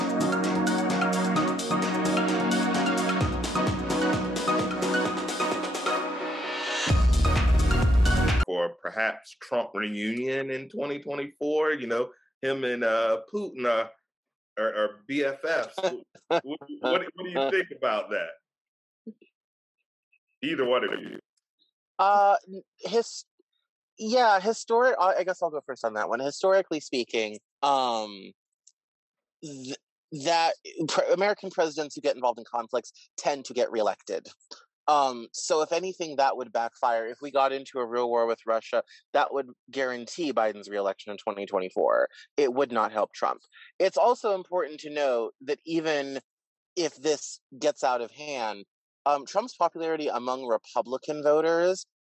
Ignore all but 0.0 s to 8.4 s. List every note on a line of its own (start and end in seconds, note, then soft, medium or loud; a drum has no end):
0.00 0.18 F#3 medium
0.00 5.94 F#3 medium
0.00 0.18 A#3 medium
0.00 0.30 A#3 medium
0.00 3.17 A#3 medium
0.00 0.18 C#4 medium
0.00 3.17 C#4 medium
0.00 0.18 D#4 medium
0.00 0.30 D#4 medium
0.00 1.34 D#4 medium
0.00 0.30 F#4 medium
0.00 3.17 A#4 medium
0.00 0.30 C#5 medium
0.00 0.30 D#5 medium
0.00 0.30 D#6 medium
0.00 riser medium
0.09 shaker soft
0.20 0.52 F#3 medium
0.20 0.52 A#3 medium
0.20 0.53 C#4 medium
0.20 0.53 D#4 loud
0.20 open hi-hat loud
0.20 shaker medium
0.32 0.64 A#3 medium
0.32 0.64 D#4 medium
0.32 0.64 F#4 medium
0.32 0.64 C#5 medium
0.32 0.64 F5 medium
0.32 0.64 F6 medium
0.32 closed hi-hat medium
0.32 shaker soft
0.44 snare medium
0.44 closed hi-hat medium
0.44 shaker soft
0.55 0.87 F#3 medium
0.55 0.87 A#3 medium
0.55 0.87 C#4 medium
0.55 0.88 D#4 medium
0.55 closed hi-hat soft
0.67 0.99 A#3 medium
0.67 0.99 D#4 medium
0.67 0.99 F#4 medium
0.67 0.99 C#5 medium
0.67 0.99 F#5 loud
0.67 0.99 F#6 medium
0.67 open hi-hat loud
0.67 shaker medium
0.78 closed hi-hat medium
0.78 shaker soft
0.89 1.33 F#3 medium
0.89 1.33 A#3 medium
0.89 1.33 C#4 medium
0.89 1.34 F5 medium
0.89 snare medium
0.89 closed hi-hat medium
0.89 shaker soft
1.01 1.33 A#3 medium
1.01 1.33 D#4 medium
1.01 1.33 F#4 medium
1.01 1.33 C#5 medium
1.01 1.33 F5 medium
1.01 1.33 F6 medium
1.01 closed hi-hat soft
1.01 high woodblock medium
1.01 shaker soft
1.13 open hi-hat loud
1.13 shaker medium
1.25 closed hi-hat medium
1.25 shaker soft
1.36 1.52 F#3 medium
1.36 1.53 A#3 medium
1.36 1.50 A#3 medium
1.36 1.53 C#4 medium
1.36 1.50 D#4 medium
1.36 1.53 D#4 medium
1.36 1.50 F#4 medium
1.36 1.50 C#5 medium
1.36 1.50 D#5 medium
1.36 1.50 D#6 medium
1.36 snare medium
1.36 closed hi-hat medium
1.36 shaker soft
1.48 closed hi-hat soft
1.48 shaker soft
1.59 open hi-hat loud
1.59 shaker medium
1.70 2.02 F#3 medium
1.70 2.02 A#3 medium
1.70 2.14 A#3 medium
1.70 2.03 C#4 medium
1.70 2.14 D#4 medium
1.70 2.03 D#4 medium
1.70 2.14 F#4 medium
1.70 2.14 C#5 medium
1.70 2.14 D#5 medium
1.70 2.14 D#6 medium
1.70 shaker soft
1.82 snare medium
1.82 closed hi-hat medium
1.82 shaker soft
1.94 shaker soft
2.05 2.37 F#3 medium
2.05 2.37 A#3 medium
2.05 2.37 C#4 medium
2.05 2.38 D#4 loud
2.05 open hi-hat loud
2.05 shaker medium
2.17 2.49 A#3 medium
2.17 2.49 D#4 medium
2.17 2.49 F#4 medium
2.17 2.49 C#5 medium
2.17 2.49 F5 loud
2.17 2.49 F6 loud
2.17 closed hi-hat soft
2.17 high woodblock medium
2.17 shaker soft
2.28 snare medium
2.28 closed hi-hat medium
2.28 shaker soft
2.39 2.72 F#3 medium
2.39 2.72 A#3 medium
2.39 2.72 C#4 medium
2.39 2.72 D#4 medium
2.39 closed hi-hat soft
2.51 2.83 A#3 medium
2.51 2.83 D#4 medium
2.51 2.83 F#4 medium
2.51 2.83 C#5 medium
2.51 2.83 F#5 medium
2.51 2.83 F#6 medium
2.51 open hi-hat loud
2.51 shaker medium
2.63 closed hi-hat medium
2.63 shaker soft
2.74 3.18 F#3 medium
2.74 3.18 A#3 medium
2.74 3.18 C#4 medium
2.74 3.18 F5 medium
2.74 snare medium
2.74 closed hi-hat medium
2.74 shaker soft
2.86 3.18 A#3 medium
2.86 3.18 D#4 medium
2.86 3.18 F#4 medium
2.86 3.18 C#5 medium
2.86 3.18 F5 medium
2.86 3.18 F6 loud
2.86 closed hi-hat soft
2.86 shaker soft
2.98 open hi-hat loud
2.98 shaker medium
3.09 closed hi-hat medium
3.09 high woodblock medium
3.09 shaker soft
3.20 3.37 F#3 medium
3.20 3.37 B3 medium
3.20 5.95 B3 medium
3.20 3.34 B3 medium
3.20 5.95 C#4 medium
3.20 3.37 C#4 medium
3.20 5.95 D#4 medium
3.20 3.34 D#4 medium
3.20 3.38 D#4 medium
3.20 3.34 F#4 medium
3.20 5.95 B4 medium
3.20 3.34 C#5 medium
3.20 3.34 D#5 medium
3.20 3.34 D#6 medium
3.20 kick loud
3.20 snare medium
3.20 closed hi-hat medium
3.20 shaker soft
3.32 closed hi-hat soft
3.32 shaker soft
3.44 snare medium
3.44 open hi-hat loud
3.44 shaker medium
3.55 3.87 F#3 medium
3.55 3.87 B3 medium
3.55 3.99 B3 medium
3.55 3.87 C#4 medium
3.55 3.99 D#4 medium
3.55 3.88 D#4 medium
3.55 3.99 F#4 medium
3.55 3.99 C#5 medium
3.55 3.99 D#5 medium
3.55 3.99 D#6 medium
3.55 closed hi-hat medium
3.55 shaker soft
3.67 kick loud
3.67 snare medium
3.67 closed hi-hat medium
3.67 shaker soft
3.79 shaker soft
3.89 4.11 F#3 medium
3.89 4.11 B3 medium
3.89 4.11 C#4 medium
3.89 4.12 D#4 loud
3.89 snare medium
3.89 open hi-hat loud
3.89 shaker medium
4.02 4.11 B3 medium
4.02 4.11 D#4 medium
4.02 4.11 F#4 medium
4.02 4.11 C#5 medium
4.02 4.11 F#5 medium
4.02 4.11 F#6 medium
4.02 closed hi-hat medium
4.02 shaker soft
4.13 4.29 F#3 medium
4.13 4.30 B3 medium
4.13 4.27 B3 medium
4.13 4.30 C#4 medium
4.13 4.27 D#4 medium
4.13 4.30 D#4 medium
4.13 4.27 F#4 medium
4.13 4.27 C#5 medium
4.13 4.27 D#5 medium
4.13 4.27 D#6 medium
4.13 kick loud
4.13 snare medium
4.13 closed hi-hat medium
4.13 shaker soft
4.25 closed hi-hat soft
4.36 snare medium
4.36 open hi-hat loud
4.36 shaker medium
4.47 4.79 F#3 medium
4.47 4.79 B3 medium
4.47 4.91 B3 medium
4.47 4.80 C#4 medium
4.47 4.91 D#4 medium
4.47 4.80 D#4 medium
4.47 4.91 F#4 medium
4.47 4.91 C#5 medium
4.47 4.91 D#5 medium
4.47 4.91 D#6 medium
4.47 closed hi-hat medium
4.47 shaker soft
4.59 kick loud
4.59 snare medium
4.59 closed hi-hat medium
4.59 shaker soft
4.71 closed hi-hat soft
4.71 high woodblock medium
4.71 shaker soft
4.82 5.03 F#3 loud
4.82 5.03 B3 medium
4.82 5.04 C#4 medium
4.82 5.04 D#4 loud
4.82 snare medium
4.82 open hi-hat loud
4.82 shaker medium
4.94 5.04 B3 medium
4.94 5.04 D#4 medium
4.94 5.04 F#4 medium
4.94 5.04 C#5 medium
4.94 5.04 F#5 medium
4.94 5.04 F#6 medium
4.94 closed hi-hat medium
4.94 shaker soft
5.05 5.22 F#3 medium
5.05 5.22 B3 medium
5.05 5.19 B3 medium
5.05 5.22 C#4 medium
5.05 5.19 D#4 medium
5.05 5.22 D#4 medium
5.05 5.19 F#4 medium
5.05 5.19 C#5 medium
5.05 5.19 D#5 medium
5.05 5.19 D#6 medium
5.05 kick loud
5.05 snare medium
5.05 closed hi-hat medium
5.05 shaker soft
5.17 snare medium
5.17 closed hi-hat soft
5.17 shaker soft
5.28 snare medium
5.28 open hi-hat loud
5.28 shaker medium
5.39 5.49 F#3 medium
5.39 5.50 B3 medium
5.39 5.50 C#4 medium
5.39 5.50 D#4 medium
5.39 5.50 F#4 medium
5.39 5.50 C#5 medium
5.39 5.50 D#5 medium
5.39 5.50 D#6 medium
5.39 snare medium
5.39 shaker soft
5.51 5.68 F#3 medium
5.51 5.68 B3 medium
5.51 5.65 B3 medium
5.51 5.68 C#4 medium
5.51 5.65 D#4 medium
5.51 5.68 D#4 medium
5.51 5.65 F#4 medium
5.51 5.65 C#5 medium
5.51 5.65 D#5 medium
5.51 5.65 D#6 medium
5.51 kick loud
5.51 snare loud
5.51 closed hi-hat medium
5.51 shaker soft
5.63 snare medium
5.63 closed hi-hat soft
5.63 shaker soft
5.75 snare loud
5.75 open hi-hat loud
5.75 shaker medium
5.86 5.96 F#3 medium
5.86 5.96 B3 medium
5.86 5.96 C#4 medium
5.86 5.96 D#4 medium
5.86 5.96 F#4 medium
5.86 5.96 C#5 medium
5.86 5.96 D#5 medium
5.86 5.96 D#6 medium
5.86 snare medium
5.86 closed hi-hat soft
5.86 high woodblock medium
5.86 shaker soft
5.97 6.14 F#3 medium
5.97 6.14 B3 medium
5.97 6.14 C#4 medium
5.97 6.14 D#4 medium
5.97 reverse cymbal medium
6.20 6.37 F#3 medium
6.20 6.37 B3 medium
6.20 6.37 C#4 medium
6.20 6.38 D#4 medium
6.43 6.60 F#3 medium
6.43 6.60 B3 medium
6.43 6.60 C#4 medium
6.43 6.61 D#4 medium
6.66 6.83 F#3 medium
6.66 6.83 B3 medium
6.66 6.83 C#4 medium
6.66 6.84 D#4 loud
6.90 7.22 D#1 medium
6.90 8.43 C#3 medium
6.90 8.43 F#3 medium
6.90 8.43 A#3 medium
6.90 7.04 A#3 medium
6.90 7.04 D#4 medium
6.90 8.43 D#4 medium
6.90 7.04 F#4 medium
6.90 8.43 F#4 medium
6.90 7.04 C#5 medium
6.90 7.04 D#5 medium
6.90 7.04 D#6 loud
6.90 kick loud
6.90 closed hi-hat medium
6.90 crash loud
6.90 impact medium
6.90 shaker soft
7.02 closed hi-hat soft
7.02 shaker soft
7.13 open hi-hat loud
7.13 shaker medium
7.25 7.68 D#1 loud
7.25 7.68 A#3 medium
7.25 7.68 D#4 medium
7.25 7.68 F#4 medium
7.25 7.68 C#5 medium
7.25 7.68 D#5 medium
7.25 7.68 D#6 medium
7.25 closed hi-hat medium
7.25 shaker soft
7.36 kick loud
7.36 clap loud
7.36 closed hi-hat medium
7.36 shaker soft
7.48 shaker soft
7.59 open hi-hat loud
7.59 shaker medium
7.71 8.03 D#1 loud
7.71 8.03 A#3 medium
7.71 8.03 D#4 medium
7.71 8.03 F#4 medium
7.71 8.03 C#5 medium
7.71 8.03 F5 medium
7.71 8.03 F6 loud
7.71 closed hi-hat medium
7.71 shaker soft
7.82 kick loud
7.82 closed hi-hat medium
7.82 shaker soft
7.94 closed hi-hat soft
8.05 8.38 D#1 loud
8.05 8.37 A#3 medium
8.05 8.37 D#4 medium
8.05 8.37 F#4 medium
8.05 8.37 C#5 medium
8.05 8.37 F#5 medium
8.05 8.37 F#6 medium
8.05 open hi-hat loud
8.05 shaker medium
8.17 closed hi-hat medium
8.17 shaker soft
8.28 kick loud
8.28 clap loud
8.28 closed hi-hat medium
8.28 shaker soft
8.40 8.43 D#1 medium
8.40 8.43 A#3 medium
8.40 8.43 D#4 medium
8.40 8.43 F#4 medium
8.40 8.43 C#5 medium
8.40 8.43 F5 medium
8.40 8.43 F6 loud
8.40 closed hi-hat soft
8.40 high woodblock medium
8.40 shaker soft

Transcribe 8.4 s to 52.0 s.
for perhaps Trump reunion in 2024. You know, him and uh, Putin are, are, are BFFs. what, what, what, do you think about that? Either one of you. Uh, his, yeah, historic. I guess I'll go first on that one. Historically speaking, um, th- that pre- American presidents who get involved in conflicts tend to get reelected. Um, so if anything, that would backfire. If we got into a real war with Russia, that would guarantee Biden's reelection in 2024. It would not help Trump. It's also important to note that even if this gets out of hand, um, Trump's popularity among Republican voters